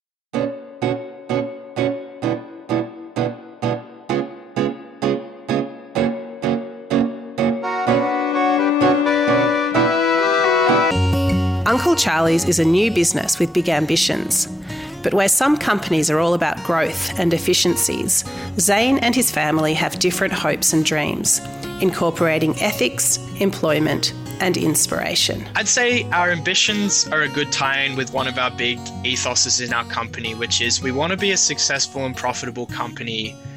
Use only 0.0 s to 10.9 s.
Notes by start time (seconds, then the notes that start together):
0.33 B2 D3 B3 C#4 F#4
0.82 B2 D3 B3 C#4 F#4
1.29 B2 D3 B3 C#4 F#4
1.76 B2 D3 B3 C#4 F#4
2.22 B2 D3 G3 B3 E4
2.69 B2 D3 G3 B3 E4
3.16 B2 D3 G3 B3 E4
3.62 B2 D3 G3 B3 E4
4.09 C#3 G#3 B3 F4 G#4
4.56 C#3 G#3 B3 F4 G#4
5.02 C#3 G#3 B3 F4 G#4
5.48 C#3 G#3 B3 F4 G#4
5.95 F#2 C#3 E3 A#3 C#4 F#4
6.42 F#2 C#3 E3 A#3 C#4 F#4
6.90 F#2 C#3 E3 A#3 C#4 F#4
7.38 F#2 C#3 E3 A#3 C#4 F#4
7.63 F#4 A#4
7.87 B2 D3 B3 C#4 D4 F#4 B4
8.34 F#4 C#5
8.58 G4 B4
8.81 B2 D3 B3 C#4 D4 F#4 C#5
9.05 B4 D5
9.27 B2 D3 B3 C#4 D4 F#4
9.74 B2 D3 G3 B3 E4 G4 B4 E5
10.21 G4
10.44 F#4
10.67 B2 D3 G3 B3 E4 G4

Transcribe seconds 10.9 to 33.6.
Uncle Charlie's is a new business with big ambitions. But where some companies are all about growth and efficiencies, Zane and his family have different hopes and dreams, incorporating ethics, employment, and inspiration. I'd say our ambitions are a good tie in with one of our big ethoses in our company, which is we want to be a successful and profitable company,